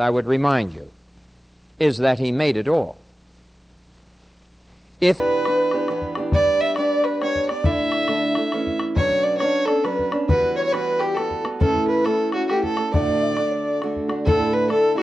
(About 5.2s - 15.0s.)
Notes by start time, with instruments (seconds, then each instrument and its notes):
Already playing: steel-string acoustic guitar E2 B2 E3 B3 D4 G4, fiddle B4, alto flute B4
5.45 steel-string acoustic guitar E3 B3 D4 G4, bodhran
5.72 steel-string acoustic guitar B3 D4 G4, bodhran
5.76 steel-string acoustic guitar E3
5.89 steel-string acoustic guitar E3 B3 D4 G4, bodhran
6.02 bodhran
6.16 steel-string acoustic guitar B3 D4 G4, bodhran
6.20 steel-string acoustic guitar E3
6.33 steel-string acoustic guitar G3 B3 D4 G4, fiddle D5, alto flute D5, bodhran
6.46 bodhran
6.61 fiddle E5, alto flute E5
6.76 steel-string acoustic guitar G3 B3 D4 G4, fiddle D5, alto flute D5, bodhran
7.04 fiddle B4, alto flute B4, bodhran
7.22 steel-string acoustic guitar G3 B3 D4 G4, alto flute C#5, fiddle C#5, bodhran
7.36 bodhran
7.49 steel-string acoustic guitar B3 D4 G4, fiddle D5, alto flute D5, bodhran
7.64 steel-string acoustic guitar A2 D3 A3 D4 E4, alto flute E5, fiddle E5, bodhran
7.79 bodhran
7.92 bodhran
8.08 steel-string acoustic guitar D3 A3 D4 E4, bodhran
8.35 steel-string acoustic guitar A3 D4 E4, bodhran
8.52 steel-string acoustic guitar E3 A3 C#4 E4, bodhran
8.67 bodhran
8.80 bodhran
8.96 steel-string acoustic guitar B2 F#3 B3 C#4 D4, fiddle C#5, alto flute C#5, bodhran
9.11 bodhran
9.23 fiddle D5, alto flute D5
9.38 steel-string acoustic guitar F#3 B3, fiddle C#5, alto flute C#5, bodhran
9.43 steel-string acoustic guitar C#4 D4
9.66 steel-string acoustic guitar B3 C#4 D4, fiddle A4, alto flute A4, bodhran
9.84 steel-string acoustic guitar F#3 B3 C#4 D4, fiddle B4, alto flute B4, bodhran
9.99 bodhran
10.12 steel-string acoustic guitar B3 C#4 D4, bodhran
10.29 steel-string acoustic guitar E3 G3 B3 F#4, fiddle B4, alto flute B4, bodhran
10.43 bodhran
10.56 fiddle C#5, alto flute C#5
10.64 fiddle C#5, alto flute C#5
10.72 steel-string acoustic guitar E3 G3 B3 F#4, fiddle B4, alto flute B4, bodhran
10.99 fiddle G4, alto flute G4, bodhran
11.15 steel-string acoustic guitar E3 G3 B3 F#4, fiddle A4, alto flute A4, bodhran
11.31 bodhran
11.44 steel-string acoustic guitar G3 B3 F#4, bodhran
11.60 steel-string acoustic guitar A2 E3 A3 C#4 E4, fiddle A4, alto flute A4, bodhran
11.75 bodhran
11.88 fiddle B4, alto flute B4
12.05 steel-string acoustic guitar E3 A3 C#4 E4, fiddle A4, alto flute A4, bodhran
12.32 steel-string acoustic guitar A3 C#4 E4, fiddle F#4, alto flute F#4, bodhran
12.47 steel-string acoustic guitar E3 A3 C#4, fiddle F#4 G4, alto flute G4, bodhran
12.52 steel-string acoustic guitar E4
12.63 fiddle A4, alto flute A4, bodhran
12.76 steel-string acoustic guitar A3 C#4 E4, bodhran
12.93 steel-string acoustic guitar D2 A2 D3 A3 D4 F#4, fiddle D5, alto flute D5, bodhran
13.08 bodhran
13.23 alto flute E5
13.37 steel-string acoustic guitar D3 A3 D4 F#4, bodhran
13.51 alto flute C#5 D5
13.82 steel-string acoustic guitar D3 A3 D4 F#4, bodhran
13.96 bodhran
14.08 steel-string acoustic guitar D3 A3 D4 F#4, bodhran
14.25 steel-string acoustic guitar D2 A2 D3 A3 D4 E4, fiddle A4, alto flute A4, bodhran
14.40 bodhran
14.53 fiddle B4, alto flute B4
14.68 steel-string acoustic guitar D3 A3 D4 E4, fiddle A4, alto flute A4, bodhran
14.95 steel-string acoustic guitar D3 A3 D4 E4, alto flute F#4, fiddle F#4, bodhran